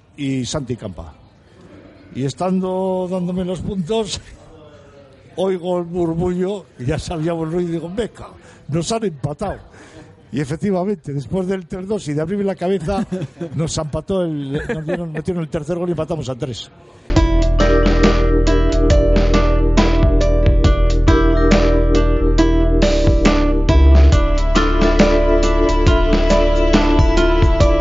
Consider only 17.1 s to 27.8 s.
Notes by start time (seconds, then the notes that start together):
17.16 E1 E4, kick, closed hi-hat
17.42 closed hi-hat
17.59 D4 E4 G4 A#4 D5, snare, closed hi-hat
17.83 D4 E4, snare
17.87 G4 A#4
18.03 D4, snare, closed hi-hat
18.47 E4, closed hi-hat
18.72 E1, closed hi-hat
18.90 D5, kick, closed hi-hat
19.16 snare
19.34 D4, snare, closed hi-hat
19.77 E4, snare, closed hi-hat
20.03 kick
20.21 D5, closed hi-hat
20.46 kick
20.64 E1 D4, kick, closed hi-hat
20.90 closed hi-hat
21.07 D4 E4 G4 A#4, kick, closed hi-hat
21.31 D4 E4
21.35 G4 A#4
21.51 D5, snare, closed hi-hat
21.95 D4, closed hi-hat
22.21 E1
22.38 E4, closed hi-hat
22.82 D1 D5, snare, open hi-hat
23.07 kick
23.25 D4, snare, closed hi-hat
23.69 C#2 E4, kick, closed hi-hat
23.95 snare
24.12 D1 D4 E4 E5, kick, closed hi-hat, shaker
24.38 closed hi-hat
24.55 D4 E4 F4 A4, snare, closed hi-hat, shaker
24.79 D4 E5, snare, shaker
24.83 F4 A4
24.99 D5, snare, closed hi-hat, shaker
25.43 D4, closed hi-hat, shaker
25.69 D1, closed hi-hat, shaker
25.86 F4, kick, closed hi-hat, shaker
26.13 snare
26.30 D5, snare, closed hi-hat, shaker
26.56 shaker
26.73 D4, snare, closed hi-hat, shaker
26.99 kick, triangle
27.17 F4, closed hi-hat, shaker
27.42 kick, shaker
27.60 D1 D5, kick, closed hi-hat, shaker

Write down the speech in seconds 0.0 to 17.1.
y Santi Campa. Y estando dándome los puntos, oigo el murmullo y ya sabíamos el ruido y digo, beca, nos han empatado. Y efectivamente, después del 3-2 y de abrirme la cabeza, nos empató el, nos dieron, metieron el tercer gol y empatamos a 3.